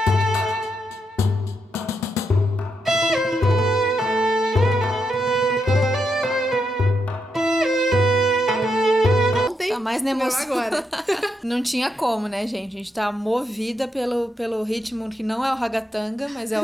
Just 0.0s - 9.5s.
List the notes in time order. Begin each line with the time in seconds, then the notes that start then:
Already playing: A4
0.06 riq, darbuka dum
0.20 riq, darbuka ka
0.34 riq, darbuka tek
0.48 riq
0.62 riq
0.91 riq, darbuka ka
1.18 riq, darbuka dum
1.47 riq, darbuka ka
1.74 riq, darbuka tek
1.88 riq, darbuka ka
2.03 riq
2.16 riq, darbuka ka
2.30 darbuka dum
2.59 darbuka tek
2.73 darbuka ka
2.87 E4 E5, darbuka ka
2.95 E4
3.02 E4
3.10 E4
3.15 E4 C5, darbuka ka
3.25 E4
3.32 E4
3.42 B3 B4, darbuka dum
3.51 A3
3.58 B3
3.71 darbuka ka
3.99 A3 A4, darbuka tek
4.14 darbuka ka
4.53 B3 B4, darbuka dum
4.65 C4
4.72 B3
4.82 A4, darbuka tek
4.98 darbuka ka
5.10 B3 B4, darbuka ka
5.20 B3
5.27 B3
5.35 B3
5.40 B3, darbuka ka
5.50 B3
5.57 B3
5.66 C4 C5, darbuka dum
5.75 D4
5.82 C4
5.94 D5, darbuka ka
6.23 C4 C5, darbuka tek
6.38 darbuka ka
6.52 B3 B4
6.79 darbuka dum
7.08 darbuka tek
7.22 darbuka ka
7.35 E4 E5, darbuka ka
7.64 C5, darbuka ka
7.92 B3 B4, darbuka dum
8.21 darbuka ka
8.48 A3 A4, darbuka tek
8.56 B4
8.62 A3 A4, darbuka ka
9.05 B3 B4, darbuka dum
9.33 B3 B4, darbuka tek